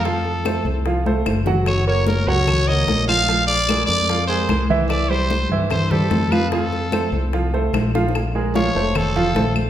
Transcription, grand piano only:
X:1
M:4/4
L:1/8
Q:1/4=148
K:Fphr
V:1 name="Grand piano"
[F,Ff]2 [=A,=Ac]2 [F,Ff] [A,Ac]2 [G,Gg]- | [G,Gg] [B,Bd]2 [G,Gg]2 [B,Bd]2 [F,Ff] | [F,Ff]2 [A,AB]2 [F,Ff] [A,AB]2 [=E,=E=e]- | [=E,=E=e] [=G,=Gc]2 [E,Ee]2 [G,Gc]2 [F,Ff] |
[F,Ff]2 [=A,=Ac]2 [F,Ff] [A,Ac]2 [F,Ff] | z [A,AB] [F,Ff] [=A,=Ac]2 [F,Ff] [A,Ac]2 |]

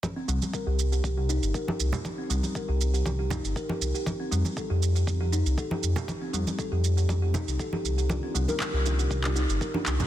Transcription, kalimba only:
X:1
M:4/4
L:1/16
Q:1/4=119
K:Cdor
V:1 name="Kalimba"
z C G, z B G z G z G E z B G z G | z C G, z B G z G z G E z B G z G | z C G, z A G z G z G E z A G z G | z C G, z A G z G z G E z A G z G |
z C G, z B G z G z G E z B G z G |]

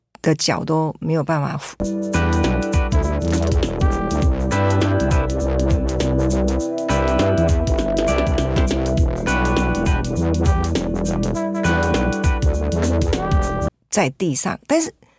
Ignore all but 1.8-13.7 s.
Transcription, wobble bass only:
X:1
M:4/4
L:1/16
Q:"Swing 16ths" 1/4=101
K:Em
V:1 name="Wobble bass" clef=bass
z2 E,,2 B,,, z2 D,,2 E,,3 E,,,3 D,, | C,,2 G,,2 G,, C,,3 C,,4 C,,4 | z2 C,,2 G,, E,,2 G,,,3 C,, C,, C,,4 | E,,,2 B,,,2 B,,, E,,,3 E,,4 E,,,4 |
z2 E,,2 B,,, z2 D,,2 E,,3 E,,,3 D,, |]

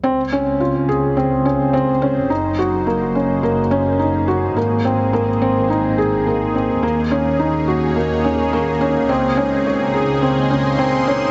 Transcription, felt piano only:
X:1
M:4/4
L:1/8
Q:1/4=106
K:Gblyd
V:1 name="Felt piano"
C D F A C D C D | E G B, D B, D E G | B, C B, C E A B, C | B, D E G B, D B, D |
C D d A C D C D |]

